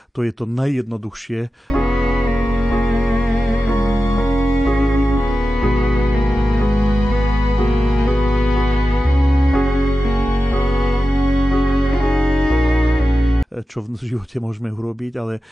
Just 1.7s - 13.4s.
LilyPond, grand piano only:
<<
  \new Staff \with { instrumentName = "Grand piano" } { \time 4/4 \key aes \dorian \tempo 4 = 61 <des' f' aes'>4 <des' f' aes'>4 <des' f' bes'>8 <des' f' bes'>8 <des' f' aes'>4 | <ces ges' aes'>4 <ces' ges' aes'>4 <ces ges' aes'>8 <ces' ges' aes'>8 <ces' ges' aes'>4 | <des' ges' aes'>4 <des' ges' aes'>4 <des' ges' aes'>8 <des' ges' aes'>8 <des' ges' bes'>4 | }
  \new Staff \with { instrumentName = "Grand piano" } { \clef bass \time 4/4 \key aes \dorian r1 | aes,4. r2 r8 | r1 | }
>>